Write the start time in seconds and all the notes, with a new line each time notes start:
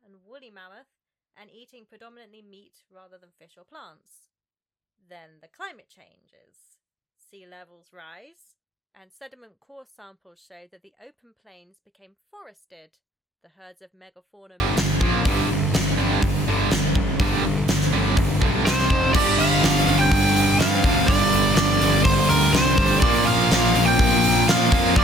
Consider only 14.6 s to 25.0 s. Already playing: G1 G2 D3 G3
14.77 G1 G2 D3, snare, open hi-hat
15.01 A#1 A#2 F3 A#3, kick
15.25 G1 G2 D3 G3, kick, open hi-hat
15.49 G1 G2 D3
15.74 G1 G2 D3, snare, open hi-hat
15.98 G2 D3 G3
16.22 G1 G2 D3, kick, open hi-hat
16.47 G1 G2 D3 G3
16.71 G1 G2 D3, snare, open hi-hat
16.95 G1 G2 D3, kick
17.19 G1 G2 D3 G3, kick, open hi-hat
17.45 G2 D3
17.68 G1 G2 D3, snare, open hi-hat
17.81 snare
17.93 G1 G2 D3 G3
18.17 G1 G2 D3, kick, open hi-hat
18.42 B1 G2 D3 G3, kick
18.65 C2 C3 G3 C4 C5 C6, snare, open hi-hat
18.79 snare
18.90 F1 F2 C3 F3, kick
19.13 G1 G2 D3 G3 D5 D6, kick, crash
19.17 G3
19.38 G1 F5 F6, open hi-hat
19.62 G1, snare, open hi-hat
19.86 G1 D3 G3, open hi-hat
19.91 G2
19.99 G5 G6
20.11 G1, kick, open hi-hat
20.36 open hi-hat
20.59 G2 D3 G3 F5 F6, snare, open hi-hat
20.84 D2 G2 D3 G3, kick, open hi-hat
21.06 G1 G2 D3 D5 D6, kick, open hi-hat
21.11 G3
21.32 G1, open hi-hat
21.55 G1 D5 D6, snare, open hi-hat
21.80 G1 G2 D3 G3, open hi-hat
22.04 G1 C5 C6, kick, open hi-hat
22.29 D2 A#4 A#5, open hi-hat
22.52 C2 G2 D3 G3 C5 C6, snare, open hi-hat
22.78 G1 G2 D3 G3, kick, open hi-hat
23.00 A#1 A#2 F3 A#3 D5 D6, kick, open hi-hat
23.04 A#3
23.25 A#1 F5 F6, open hi-hat
23.51 A#1, snare, open hi-hat
23.74 A#1 A#2 F3 A#3, open hi-hat
23.86 G5 G6
23.99 A#1, kick, open hi-hat
24.24 open hi-hat
24.47 A#2 F3 A#3 F5 F6, snare, open hi-hat
24.71 F2 A#2 F3 A#3, kick, open hi-hat
24.96 A#1 A#2 F3 A#3 D5 D6, kick, open hi-hat